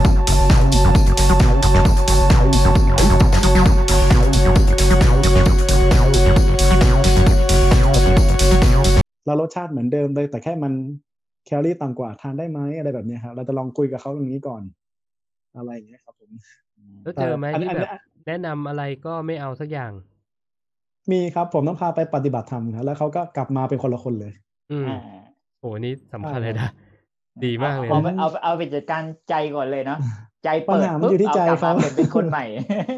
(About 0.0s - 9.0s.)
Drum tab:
HH |--o--xo--xox--o-|-xo---o---o---o-|--o--xo--xox--o-|-xo---o---o---ox|
TB |x---x-x-x-x-x-x-|x-x-x-x-x-x-xx-x|x---x-x-x-x-x-x-|x-x-x-x-x-x-x-x-|
SD |----o-----o-o--o|----o-----o--o--|----o-----o-o--o|----o-------o-o-|
BD |o---o---o---o---|o---o---o---o---|o---o---o---o---|o---o---o---o---|

HH |--o--xo--xox--o-|
TB |x---x-x-x-x-x-x-|
SD |----o-----o-o--o|
BD |o---o---o---o---|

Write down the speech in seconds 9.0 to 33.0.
แล้วรสชาติเหมือนเดิมเลย แต่แค่มันแคลอรี่ต่ำกว่าทานได้ไหมอะไรแบบเนี้ยครับเราจะลองคุยกับเขาตรงนี้ก่อนอะไรอย่างเงี้ยครับผมแล้วเจอไหมแต่อันที่อันแบบแนะนำอะไรก็ไม่เอาสักอย่างมีครับผมต้องพาไปปฏิบัติธรรมครับแล้วเขาก็กลับมาเป็นคนละคนเลยอืมอ่าโหนี่สำคัญใช่เลยนะดีมากเลยเอานะเอาเอาเอาไปจัดการใจก่อนเลยเนาะใจเปิดปัญหามันอยู่ที่ใจปุ๊บเอากลับมาเขาเหมือนเป็นคนใหม่